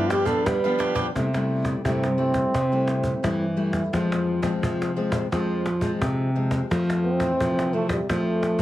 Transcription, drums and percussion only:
0.10 cajon slap
0.26 cajon bass
0.46 cajon bass, cajon slap
0.80 cajon slap
0.95 cajon bass
1.16 cajon bass, cajon slap
1.34 cajon slap
1.49 cajon slap
1.65 cajon bass, cajon slap
1.85 cajon bass
2.04 cajon slap
2.34 cajon bass, cajon slap
2.54 cajon bass, cajon slap
2.88 cajon slap
3.04 cajon bass
3.24 cajon bass, cajon slap
3.57 cajon slap
3.73 cajon bass, cajon slap
3.93 cajon bass, cajon slap
4.12 cajon slap
4.27 cajon slap
4.43 cajon bass, cajon slap
4.63 cajon bass
4.82 cajon slap
4.96 cajon slap
5.12 cajon bass, cajon slap
5.32 cajon bass, cajon slap
5.66 cajon slap
5.81 cajon bass
6.02 cajon bass, cajon slap
6.35 cajon slap
6.51 cajon bass, cajon slap
6.71 cajon bass, cajon slap
6.90 cajon slap
7.04 cajon slap
7.20 cajon bass, cajon slap
7.41 cajon bass
7.59 cajon slap
7.74 cajon slap
7.89 cajon bass, cajon slap
8.09 cajon bass, cajon slap
8.43 cajon slap

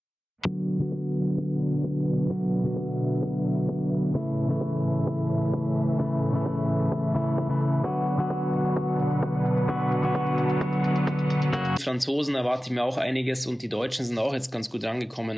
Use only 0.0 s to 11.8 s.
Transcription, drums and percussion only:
0.46 kick
0.69 closed hi-hat
0.80 closed hi-hat
0.92 kick
1.15 closed hi-hat
1.27 closed hi-hat
1.38 kick, closed hi-hat
1.50 closed hi-hat
1.61 closed hi-hat
1.73 closed hi-hat
1.84 kick, closed hi-hat
1.96 closed hi-hat
2.07 closed hi-hat
2.19 closed hi-hat
2.30 kick
2.42 closed hi-hat
2.53 closed hi-hat
2.65 closed hi-hat
2.76 kick, closed hi-hat
3.00 closed hi-hat
3.11 closed hi-hat
3.23 kick, closed hi-hat
3.34 closed hi-hat
3.46 closed hi-hat
3.57 closed hi-hat
3.69 kick, closed hi-hat
3.80 closed hi-hat
3.92 closed hi-hat
4.03 closed hi-hat
4.15 kick, closed hi-hat
4.26 closed hi-hat
4.38 closed hi-hat
4.50 closed hi-hat
4.61 kick, closed hi-hat
4.73 closed hi-hat
4.84 closed hi-hat
4.96 closed hi-hat
5.07 kick, closed hi-hat
5.19 closed hi-hat
5.30 closed hi-hat
5.42 closed hi-hat
5.53 kick, closed hi-hat
5.65 closed hi-hat
5.76 closed hi-hat
5.88 closed hi-hat
6.00 kick, closed hi-hat
6.11 closed hi-hat
6.23 closed hi-hat
6.34 closed hi-hat
6.46 kick, closed hi-hat
6.57 closed hi-hat
6.69 closed hi-hat
6.80 closed hi-hat
6.92 kick, closed hi-hat
7.03 closed hi-hat
7.15 closed hi-hat
7.26 closed hi-hat
7.38 kick, closed hi-hat
7.50 closed hi-hat
7.61 closed hi-hat
7.73 closed hi-hat
7.84 kick, closed hi-hat
7.96 closed hi-hat
8.07 closed hi-hat
8.19 closed hi-hat
8.30 kick, closed hi-hat
8.42 closed hi-hat
8.53 closed hi-hat
8.65 closed hi-hat
8.76 kick, closed hi-hat
8.88 closed hi-hat
9.00 closed hi-hat
9.11 closed hi-hat
9.23 kick, closed hi-hat
9.34 closed hi-hat
9.46 closed hi-hat
9.57 closed hi-hat
9.69 kick, closed hi-hat
9.80 closed hi-hat
9.92 closed hi-hat
10.03 closed hi-hat
10.15 kick, closed hi-hat
10.26 closed hi-hat
10.38 closed hi-hat
10.50 closed hi-hat
10.61 kick, closed hi-hat
10.73 closed hi-hat
10.84 closed hi-hat
10.96 closed hi-hat
11.07 kick, closed hi-hat
11.19 closed hi-hat
11.30 closed hi-hat
11.42 closed hi-hat
11.53 kick, closed hi-hat
11.65 closed hi-hat

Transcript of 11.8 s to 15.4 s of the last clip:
Franzosen erwarte ich mir auch einiges und die Deutschen sind auch jetzt ganz gut rangekommen.